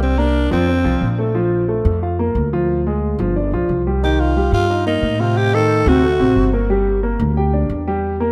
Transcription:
Already playing: C2 G3 G4
0.03 C4
0.18 A#3 D4 A#4
0.51 F2 F3 C4 F4
0.67 C4 C5
0.84 C2 F3 F4
1.01 A#1
1.18 A3 A4
1.35 F3 F4
1.68 A3 A4
1.85 F2
2.02 F4 F5
2.19 A#3 A#4
2.35 D2
2.53 F3 F4
2.87 G#3 G#4
3.19 G1 F3 F4
3.36 D4 D5
3.52 B1 F3 F4
3.69 C2
3.87 G3 G4
4.03 D#3 D#4 G4
4.20 F4
4.36 G3 G4
4.52 G2 F4
4.70 D#4 D#5
4.86 A#3 D#4 A#4
5.02 A2
5.20 C3 C4 F4
5.37 G4
5.53 D#3 D#4 A4
5.86 D2 C3 C4 F#4
6.03 A3 A4
6.19 A1 C3 C4
6.36 G1
6.53 A#3 A#4
6.70 G3 G4
7.03 A#3 A#4
7.19 D2
7.37 G4 G5
7.53 D4 D5
7.70 E2
7.87 G3 G4
8.20 A#3 A#4

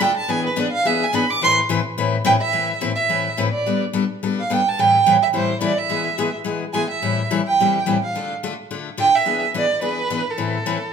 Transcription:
0.00 D3 A3 D4 F4 A4 G5
0.17 A5
0.28 E3 B3 D4 G#4 G#5
0.46 B4
0.56 E3 B3 D4 G#4 D5
0.72 F5
0.85 E3 B3 D4 G#4 E5
1.03 G#5
1.13 E3 B3 D4 G#4 B5
1.30 D6
1.41 A2 E3 A3 C4 E4 B4 C6
1.69 A2 E3 A3 C4 E4 B4
1.98 A2 E3 A3 C4 E4 B4
2.25 A2 E3 A3 C4 E4 B4 G5
2.42 E5
2.52 A2 E3 A3 C4 E4 B4
2.81 A2 E3 A3 C4 E4 B4
2.96 E5
3.09 A2 E3 A3 C4 E4 B4
3.37 A2 E3 A3 C4 E4 B4
3.52 D5
3.66 G3 B3 D4 A4
3.93 G3 B3 D4 A4
4.23 G3 B3 D4 A4
4.40 F5
4.50 G3 B3 D4 A4 G5
4.68 A5
4.79 A2 E3 G3 C4 E4 A4 G5
5.06 A2 E3 G3 C4 E4 A4
5.22 E5
5.33 A2 E3 G3 C4 E4 A4 C5
5.61 A2 E3 G3 C4 E4 A4 D5
5.78 E5
5.89 E3 G#3 B3 E4 G#4
6.18 E3 G#3 B3 E4 G#4
6.44 E3 G#3 B3 E4 G#4
6.73 E3 G#3 B3 E4 G#4 G#5
6.91 E5
7.02 A2 E3 G3 C4 E4 A4
7.31 A2 E3 G3 C4 E4 A4
7.46 G5
7.60 A2 E3 G3 C4 E4 A4
7.86 A2 E3 G3 C4 E4 A4
8.02 F5
8.15 D3 A3 D4 F4 A4
8.43 D3 A3 D4 F4 A4
8.71 D3 A3 D4 F4 A4
8.97 D3 A3 D4 F4 A4 G5
9.15 E5
9.25 E3 B3 D4 G#4
9.54 E3 B3 D4 G#4 D5
9.81 E3 B3 D4 G#4 B4
10.10 E3 B3 D4 G#4
10.30 A4
10.38 A2 E3 A3 C4 E4 B4
10.66 A2 E3 A3 C4 E4 B4

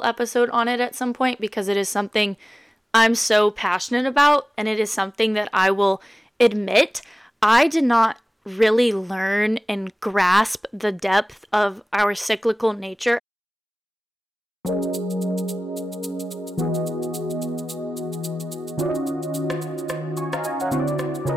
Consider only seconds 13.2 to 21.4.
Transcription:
14.65 F#3 C#4 G#4 A#4, shaker
14.69 D#5
14.83 shaker
14.94 shaker
15.10 shaker
15.22 shaker
15.38 shaker
15.49 shaker
15.77 shaker
15.92 shaker
16.04 shaker
16.20 shaker
16.31 shaker
16.47 shaker
16.57 E3 B3 F#4 G#4, shaker
16.62 D#5
16.74 shaker
16.87 shaker
17.03 shaker
17.14 shaker
17.30 shaker
17.42 shaker
17.58 shaker
17.69 shaker
17.97 shaker
18.13 shaker
18.24 shaker
18.40 shaker
18.52 shaker
18.68 shaker
18.77 D#3 C#4 F4 F#4, shaker
18.82 D5
18.88 D#5
18.95 shaker
19.07 shaker
19.23 shaker
19.34 shaker
19.50 cross-stick, shaker
19.62 shaker
19.78 shaker
19.89 cross-stick, shaker
20.17 G#5 C#6, shaker
20.33 F5 A#5, cross-stick, shaker
20.44 D#5 G#5, shaker
20.60 C#5 F#5, shaker
20.71 D3 C4 E4 F#4 C#5, shaker
20.80 D5
20.88 shaker
20.99 cross-stick, shaker
21.15 shaker
21.25 C#3 C#4 F4 A#4 B4, shaker
21.29 D#5

